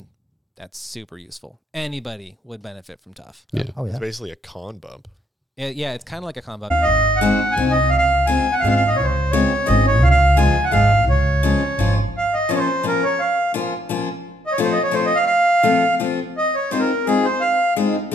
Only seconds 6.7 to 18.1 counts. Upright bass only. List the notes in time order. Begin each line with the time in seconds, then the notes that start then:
Already playing: D#2
6.86 G#1
7.57 C2
7.92 C#2
8.62 G#1
9.00 C#2
9.69 G#1
10.02 C#2
10.74 G#1
11.07 C#2
11.78 G#1